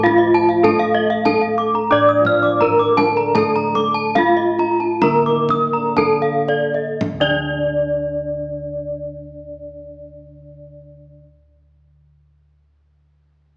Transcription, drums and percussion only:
0, 0, Header, 1, 2, 480
1, 0, Start_track
1, 0, Tempo, 608519
1, 502, Time_signature, 4, 2, 24, 8
1, 989, Tempo, 677201
1, 1949, Tempo, 747198
1, 2429, Tempo, 804290
1, 2909, Tempo, 869565
1, 3389, Tempo, 946372
1, 3869, Tempo, 1039861
1, 4349, Tempo, 1090909
1, 7229, End_track
2, 0, Start_track
2, 0, Title_t, "Kendang"
2, 48, Note_on_c, 9, 63, 32
2, 48, Note_on_c, 9, 64, 45
2, 126, Note_off_c, 9, 63, 0
2, 126, Note_off_c, 9, 64, 0
2, 508, Note_on_c, 9, 63, 38
2, 508, Note_on_c, 9, 64, 51
2, 587, Note_off_c, 9, 63, 0
2, 587, Note_off_c, 9, 64, 0
2, 628, Note_on_c, 9, 62, 17
2, 707, Note_off_c, 9, 62, 0
2, 990, Note_on_c, 9, 62, 16
2, 990, Note_on_c, 9, 63, 41
2, 990, Note_on_c, 9, 64, 40
2, 1061, Note_off_c, 9, 62, 0
2, 1061, Note_off_c, 9, 63, 0
2, 1061, Note_off_c, 9, 64, 0
2, 1227, Note_on_c, 9, 62, 16
2, 1297, Note_off_c, 9, 62, 0
2, 1333, Note_on_c, 9, 62, 16
2, 1404, Note_off_c, 9, 62, 0
2, 1457, Note_on_c, 9, 62, 16
2, 1528, Note_off_c, 9, 62, 0
2, 1694, Note_on_c, 9, 64, 47
2, 1765, Note_off_c, 9, 64, 0
2, 1821, Note_on_c, 9, 62, 20
2, 1892, Note_off_c, 9, 62, 0
2, 1948, Note_on_c, 9, 64, 46
2, 2012, Note_off_c, 9, 64, 0
2, 2187, Note_on_c, 9, 63, 57
2, 2251, Note_off_c, 9, 63, 0
2, 2308, Note_on_c, 9, 62, 18
2, 2372, Note_off_c, 9, 62, 0
2, 2427, Note_on_c, 9, 64, 65
2, 2487, Note_off_c, 9, 64, 0
2, 2548, Note_on_c, 9, 62, 18
2, 2608, Note_off_c, 9, 62, 0
2, 2665, Note_on_c, 9, 62, 20
2, 2665, Note_on_c, 9, 63, 38
2, 2725, Note_off_c, 9, 62, 0
2, 2725, Note_off_c, 9, 63, 0
2, 2907, Note_on_c, 9, 62, 18
2, 2907, Note_on_c, 9, 63, 50
2, 2907, Note_on_c, 9, 64, 43
2, 2963, Note_off_c, 9, 62, 0
2, 2963, Note_off_c, 9, 63, 0
2, 2963, Note_off_c, 9, 64, 0
2, 3144, Note_on_c, 9, 62, 19
2, 3199, Note_off_c, 9, 62, 0
2, 3263, Note_on_c, 9, 62, 16
2, 3318, Note_off_c, 9, 62, 0
2, 3382, Note_on_c, 9, 62, 15
2, 3382, Note_on_c, 9, 63, 41
2, 3433, Note_off_c, 9, 62, 0
2, 3433, Note_off_c, 9, 63, 0
2, 3621, Note_on_c, 9, 62, 21
2, 3621, Note_on_c, 9, 64, 44
2, 3672, Note_off_c, 9, 62, 0
2, 3672, Note_off_c, 9, 64, 0
2, 3864, Note_on_c, 9, 63, 40
2, 3864, Note_on_c, 9, 64, 41
2, 3910, Note_off_c, 9, 63, 0
2, 3910, Note_off_c, 9, 64, 0
2, 4102, Note_on_c, 9, 62, 15
2, 4148, Note_off_c, 9, 62, 0
2, 4222, Note_on_c, 9, 62, 16
2, 4268, Note_off_c, 9, 62, 0
2, 4346, Note_on_c, 9, 64, 82
2, 4390, Note_off_c, 9, 64, 0
2, 7229, End_track
0, 0, End_of_file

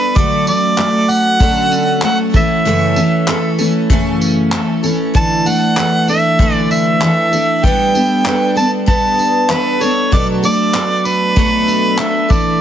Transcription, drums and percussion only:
0, 0, Header, 1, 2, 480
1, 0, Start_track
1, 0, Key_signature, 2, "major"
1, 0, Tempo, 622407
1, 126, Time_signature, 4, 2, 24, 8
1, 9722, End_track
2, 0, Start_track
2, 0, Title_t, "Drums"
2, 125, Note_on_c, 9, 36, 110
2, 202, Note_off_c, 9, 36, 0
2, 364, Note_on_c, 9, 54, 79
2, 441, Note_off_c, 9, 54, 0
2, 603, Note_on_c, 9, 39, 91
2, 680, Note_off_c, 9, 39, 0
2, 842, Note_on_c, 9, 54, 66
2, 919, Note_off_c, 9, 54, 0
2, 1082, Note_on_c, 9, 36, 109
2, 1159, Note_off_c, 9, 36, 0
2, 1323, Note_on_c, 9, 54, 65
2, 1400, Note_off_c, 9, 54, 0
2, 1558, Note_on_c, 9, 39, 125
2, 1635, Note_off_c, 9, 39, 0
2, 1805, Note_on_c, 9, 36, 99
2, 1806, Note_on_c, 9, 54, 66
2, 1882, Note_off_c, 9, 36, 0
2, 1883, Note_off_c, 9, 54, 0
2, 2285, Note_on_c, 9, 54, 75
2, 2362, Note_off_c, 9, 54, 0
2, 2528, Note_on_c, 9, 39, 106
2, 2605, Note_off_c, 9, 39, 0
2, 2766, Note_on_c, 9, 54, 73
2, 2843, Note_off_c, 9, 54, 0
2, 3006, Note_on_c, 9, 36, 111
2, 3083, Note_off_c, 9, 36, 0
2, 3250, Note_on_c, 9, 54, 68
2, 3327, Note_off_c, 9, 54, 0
2, 3488, Note_on_c, 9, 39, 117
2, 3565, Note_off_c, 9, 39, 0
2, 3730, Note_on_c, 9, 54, 66
2, 3807, Note_off_c, 9, 54, 0
2, 3970, Note_on_c, 9, 36, 103
2, 4047, Note_off_c, 9, 36, 0
2, 4212, Note_on_c, 9, 54, 75
2, 4289, Note_off_c, 9, 54, 0
2, 4452, Note_on_c, 9, 39, 91
2, 4529, Note_off_c, 9, 39, 0
2, 4690, Note_on_c, 9, 54, 60
2, 4768, Note_off_c, 9, 54, 0
2, 4929, Note_on_c, 9, 36, 124
2, 5006, Note_off_c, 9, 36, 0
2, 5174, Note_on_c, 9, 54, 70
2, 5251, Note_off_c, 9, 54, 0
2, 5410, Note_on_c, 9, 39, 106
2, 5487, Note_off_c, 9, 39, 0
2, 5651, Note_on_c, 9, 54, 66
2, 5729, Note_off_c, 9, 54, 0
2, 5890, Note_on_c, 9, 36, 109
2, 5967, Note_off_c, 9, 36, 0
2, 6131, Note_on_c, 9, 54, 78
2, 6208, Note_off_c, 9, 54, 0
2, 6368, Note_on_c, 9, 39, 104
2, 6445, Note_off_c, 9, 39, 0
2, 6607, Note_on_c, 9, 54, 66
2, 6684, Note_off_c, 9, 54, 0
2, 6846, Note_on_c, 9, 36, 108
2, 6923, Note_off_c, 9, 36, 0
2, 7088, Note_on_c, 9, 54, 65
2, 7166, Note_off_c, 9, 54, 0
2, 7323, Note_on_c, 9, 39, 113
2, 7400, Note_off_c, 9, 39, 0
2, 7566, Note_on_c, 9, 54, 64
2, 7643, Note_off_c, 9, 54, 0
2, 7808, Note_on_c, 9, 36, 102
2, 7885, Note_off_c, 9, 36, 0
2, 8048, Note_on_c, 9, 54, 75
2, 8125, Note_off_c, 9, 54, 0
2, 8285, Note_on_c, 9, 39, 93
2, 8362, Note_off_c, 9, 39, 0
2, 8524, Note_on_c, 9, 54, 62
2, 8601, Note_off_c, 9, 54, 0
2, 8765, Note_on_c, 9, 36, 116
2, 8842, Note_off_c, 9, 36, 0
2, 9008, Note_on_c, 9, 54, 65
2, 9085, Note_off_c, 9, 54, 0
2, 9243, Note_on_c, 9, 39, 117
2, 9320, Note_off_c, 9, 39, 0
2, 9485, Note_on_c, 9, 54, 66
2, 9487, Note_on_c, 9, 36, 113
2, 9562, Note_off_c, 9, 54, 0
2, 9564, Note_off_c, 9, 36, 0
2, 9722, End_track
0, 0, End_of_file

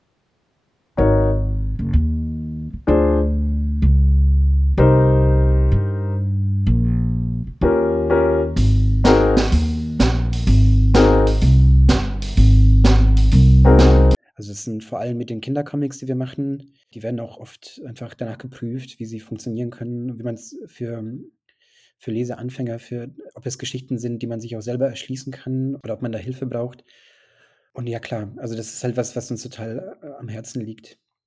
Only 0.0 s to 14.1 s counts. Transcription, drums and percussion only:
0, 0, Header, 1, 2, 480
1, 0, Start_track
1, 0, Tempo, 474684
1, 993, Time_signature, 4, 2, 24, 8
1, 14307, End_track
2, 0, Start_track
2, 0, Title_t, "Drums"
2, 8663, Note_on_c, 9, 46, 44
2, 8764, Note_off_c, 9, 46, 0
2, 9146, Note_on_c, 9, 38, 67
2, 9147, Note_on_c, 9, 42, 53
2, 9248, Note_off_c, 9, 38, 0
2, 9249, Note_off_c, 9, 42, 0
2, 9470, Note_on_c, 9, 38, 55
2, 9471, Note_on_c, 9, 46, 39
2, 9571, Note_off_c, 9, 38, 0
2, 9572, Note_off_c, 9, 46, 0
2, 9626, Note_on_c, 9, 46, 47
2, 9727, Note_off_c, 9, 46, 0
2, 10108, Note_on_c, 9, 38, 67
2, 10109, Note_on_c, 9, 42, 56
2, 10209, Note_off_c, 9, 38, 0
2, 10210, Note_off_c, 9, 42, 0
2, 10442, Note_on_c, 9, 46, 40
2, 10544, Note_off_c, 9, 46, 0
2, 10587, Note_on_c, 9, 46, 46
2, 10688, Note_off_c, 9, 46, 0
2, 11065, Note_on_c, 9, 38, 71
2, 11066, Note_on_c, 9, 42, 56
2, 11166, Note_off_c, 9, 38, 0
2, 11167, Note_off_c, 9, 42, 0
2, 11393, Note_on_c, 9, 46, 42
2, 11495, Note_off_c, 9, 46, 0
2, 11541, Note_on_c, 9, 46, 46
2, 11642, Note_off_c, 9, 46, 0
2, 12019, Note_on_c, 9, 38, 64
2, 12020, Note_on_c, 9, 42, 53
2, 12120, Note_off_c, 9, 38, 0
2, 12121, Note_off_c, 9, 42, 0
2, 12356, Note_on_c, 9, 46, 41
2, 12457, Note_off_c, 9, 46, 0
2, 12508, Note_on_c, 9, 46, 48
2, 12609, Note_off_c, 9, 46, 0
2, 12987, Note_on_c, 9, 38, 75
2, 12988, Note_on_c, 9, 42, 53
2, 13088, Note_off_c, 9, 38, 0
2, 13089, Note_off_c, 9, 42, 0
2, 13314, Note_on_c, 9, 46, 40
2, 13415, Note_off_c, 9, 46, 0
2, 13463, Note_on_c, 9, 46, 45
2, 13564, Note_off_c, 9, 46, 0
2, 13940, Note_on_c, 9, 38, 69
2, 13941, Note_on_c, 9, 42, 51
2, 14041, Note_off_c, 9, 38, 0
2, 14042, Note_off_c, 9, 42, 0
2, 14266, Note_on_c, 9, 46, 41
2, 14307, Note_off_c, 9, 46, 0
2, 14307, End_track
0, 0, End_of_file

